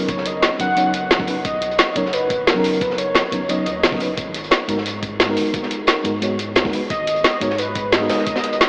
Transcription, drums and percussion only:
0.08 kick, closed hi-hat
0.18 snare
0.26 closed hi-hat
0.42 snare, closed hi-hat
0.60 kick, closed hi-hat
0.77 closed hi-hat
0.94 closed hi-hat
1.11 snare, closed hi-hat
1.20 kick, snare
1.27 closed hi-hat, open hi-hat
1.45 kick, closed hi-hat
1.62 closed hi-hat
1.71 closed hi-hat
1.78 snare, closed hi-hat
1.96 kick, closed hi-hat
2.06 snare
2.13 closed hi-hat
2.30 kick, closed hi-hat
2.47 snare, closed hi-hat
2.64 closed hi-hat, open hi-hat
2.73 closed hi-hat
2.81 kick, closed hi-hat
2.91 snare
2.98 closed hi-hat
3.15 snare, closed hi-hat
3.32 kick, closed hi-hat
3.49 closed hi-hat
3.66 closed hi-hat
3.83 snare, closed hi-hat
3.92 kick, snare
4.00 closed hi-hat, open hi-hat
4.17 kick, closed hi-hat
4.34 closed hi-hat
4.44 closed hi-hat
4.51 snare, closed hi-hat
4.69 kick, closed hi-hat
4.78 snare
4.86 closed hi-hat
5.03 kick, closed hi-hat
5.20 snare, closed hi-hat
5.37 closed hi-hat, open hi-hat
5.45 closed hi-hat
5.54 kick, closed hi-hat
5.63 snare
5.71 closed hi-hat
5.87 snare, closed hi-hat
6.05 kick, closed hi-hat
6.22 closed hi-hat
6.39 closed hi-hat
6.56 snare, closed hi-hat
6.65 kick, snare
6.73 closed hi-hat, open hi-hat
6.90 kick, closed hi-hat
7.07 closed hi-hat
7.16 closed hi-hat
7.24 snare, closed hi-hat
7.41 kick, closed hi-hat
7.50 snare
7.58 closed hi-hat
7.75 kick, closed hi-hat
7.92 snare, closed hi-hat
8.10 snare, closed hi-hat, open hi-hat
8.18 snare
8.27 kick, closed hi-hat
8.36 snare, closed hi-hat
8.44 snare, closed hi-hat
8.53 closed hi-hat
8.61 snare, closed hi-hat

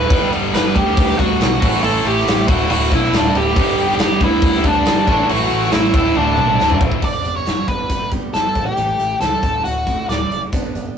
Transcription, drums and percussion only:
0.10 kick, crash
0.33 crash
0.54 snare, crash
0.76 kick, crash
0.97 kick, crash
1.10 snare
1.19 kick, crash
1.41 snare, crash
1.62 kick, crash
1.84 crash
2.06 crash
2.18 snare
2.27 snare, crash
2.48 kick, crash
2.70 crash
2.92 kick, crash
3.13 snare, crash
3.35 crash
3.56 kick, crash
3.78 crash
3.90 snare
3.99 snare, crash
4.21 kick, crash
4.42 kick, crash
4.54 snare
4.64 kick, crash
4.86 snare, crash
5.07 kick, crash
5.29 crash
5.51 crash
5.62 snare
5.72 snare, crash
5.94 kick, crash
6.15 high tom
6.37 mid tom
6.60 snare
6.70 mid tom
6.81 kick
6.92 kick
7.02 kick, crash
7.25 closed hi-hat
7.46 snare, closed hi-hat
7.68 kick, closed hi-hat
7.89 kick, closed hi-hat
8.11 kick, closed hi-hat
8.34 snare, closed hi-hat
8.55 kick, closed hi-hat
8.77 closed hi-hat
8.99 closed hi-hat
9.21 snare, closed hi-hat
9.43 kick, closed hi-hat
9.65 closed hi-hat
9.87 kick, closed hi-hat
10.09 snare, closed hi-hat
10.32 closed hi-hat
10.53 kick, closed hi-hat
10.75 closed hi-hat

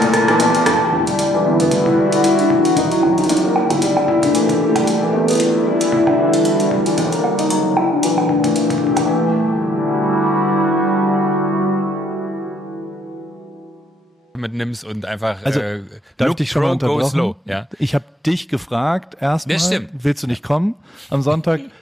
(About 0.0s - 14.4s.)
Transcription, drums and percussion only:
0.02 kick, closed hi-hat
0.14 cross-stick, closed hi-hat
0.28 cross-stick, closed hi-hat
0.40 closed hi-hat
0.55 closed hi-hat
0.66 cross-stick, closed hi-hat
1.07 closed hi-hat
1.19 closed hi-hat
1.60 closed hi-hat
1.71 kick, closed hi-hat
1.86 kick
2.12 closed hi-hat
2.24 closed hi-hat
2.39 closed hi-hat
2.50 kick
2.65 closed hi-hat
2.77 kick, closed hi-hat
2.91 closed hi-hat
3.03 high bongo
3.18 closed hi-hat
3.24 closed hi-hat
3.29 closed hi-hat
3.37 closed hi-hat
3.56 high bongo
3.70 closed hi-hat, high bongo
3.82 closed hi-hat
3.97 high bongo
4.08 kick
4.23 kick, closed hi-hat
4.35 closed hi-hat
4.49 kick, closed hi-hat
4.76 kick, closed hi-hat, high bongo
4.87 closed hi-hat
5.28 closed hi-hat
5.31 closed hi-hat
5.33 closed hi-hat
5.35 closed hi-hat
5.38 closed hi-hat
5.40 closed hi-hat
5.81 closed hi-hat
5.92 kick
6.07 kick, high bongo
6.33 closed hi-hat
6.45 closed hi-hat
6.60 closed hi-hat
6.71 kick
6.86 closed hi-hat
6.98 kick, closed hi-hat
7.12 closed hi-hat
7.24 high bongo
7.39 closed hi-hat
7.50 closed hi-hat
7.77 high bongo
8.03 closed hi-hat
8.18 high bongo
8.29 kick
8.44 kick, closed hi-hat
8.56 closed hi-hat
8.70 kick, closed hi-hat
8.78 kick
8.87 kick
8.97 kick, closed hi-hat, high bongo

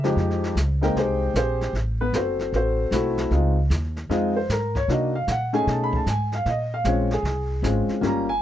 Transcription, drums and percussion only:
0.04 snare
0.17 brush sweep, snare
0.30 snare
0.43 snare
0.57 snare, hi-hat pedal
0.82 snare
0.96 brush sweep, snare
1.35 snare, hi-hat pedal
1.61 snare
1.74 brush sweep, snare
2.13 snare, hi-hat pedal
2.39 snare
2.53 brush sweep, snare
2.92 snare, hi-hat pedal
3.17 snare
3.31 brush sweep, snare
3.71 snare, hi-hat pedal
3.96 snare
4.11 brush sweep, snare
4.50 snare, hi-hat pedal
4.75 kick, snare
4.89 brush sweep, snare
5.28 snare, hi-hat pedal
5.53 snare
5.67 brush sweep, snare
5.93 kick
6.06 snare, hi-hat pedal
6.32 snare
6.46 brush sweep, snare
6.85 snare, hi-hat pedal
7.10 snare
7.25 brush sweep, snare
7.64 snare, hi-hat pedal
7.89 snare
8.03 brush sweep, snare

